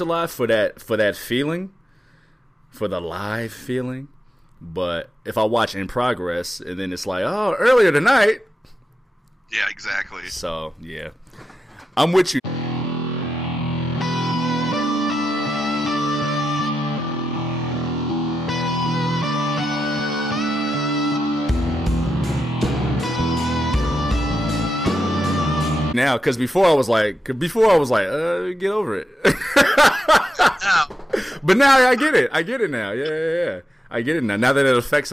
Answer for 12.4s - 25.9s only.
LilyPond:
<<
  \new Staff \with { instrumentName = "Lead electric guitar" } { \time 6/8 \key d \lydian \tempo 4. = 53 r2 b'4 | d''8 e''4 d''4 r8 | r2 b'4 | d''8 fis''4 e''4 r8 |
r2 b'4 | d''8 e''4 d''4 r8 | }
  \new Staff \with { instrumentName = "Distorted electric guitar" } { \clef bass \time 6/8 \key d \lydian <e, b, e>8 <b, e>8 <e, b, e>8 <b, e>8 <e, b, e>8 <b, e>8 | <d a d'>8 <a d'>8 <d a d'>8 <a d'>8 <d a d'>8 <a d'>8 | <e, b, e>8 <b, e>8 <e, b, e>8 <b, e>8 <e, b, e>8 <b, e>8 | <d a d'>8 <a d'>8 <d a d'>8 <a d'>8 <d a d'>8 <a d'>8 |
<e, b, e>8 <b, e>8 <e, b, e>8 <b, e>8 <e, b, e>8 <b, e>8 | <d a d'>8 <a d'>8 <d a d'>8 <a d'>8 <d a d'>8 <a d'>8 | }
  \new Staff \with { instrumentName = "Fingered electric bass" } { \clef bass \time 6/8 \key d \lydian r2. | r2. | r2. | r2. |
e,8. cis,8 r16 cis,8 r16 e,8. | d,8 r16 a,,8 r16 fis,8. dis,8. | }
  \new DrumStaff \with { instrumentName = "Drums" } \drummode { \time 6/8 r4. r4. | r4. r4. | r4. r4. | r4. r4. |
<hh bd>8 <hh bd>8 hh8 <hh sn>8 hh8 hh8 | <hh bd>8 <hh bd>8 hh8 <hh sn>8 hh8 hh8 | }
>>